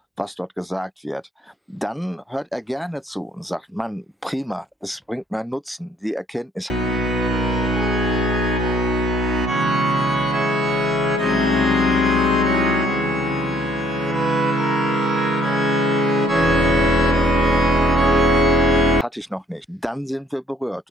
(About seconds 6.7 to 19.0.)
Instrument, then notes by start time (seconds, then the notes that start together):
pipe organ
Already playing: B1 B2 F#3 B3 D#4 F#4 B4
7.30 A#4
7.73 G#4
8.59 B3 D#4 F#4
9.47 C#3 E3 G#3 C#4 C#5 F#5
10.33 G#4 C#5 E5
11.18 C2 C3 F#3 G#3 D#4 G#4 C5 D#5
12.45 E4 G#4 C#5
12.87 C#3 E3 G#3 E4
14.14 B4
14.57 A#4
15.42 C#4 E4 G#4
16.28 E1 E2 E3 G#3 C#4 G#4 C#5 E5
17.13 D#5
17.97 E4 G#4 C#5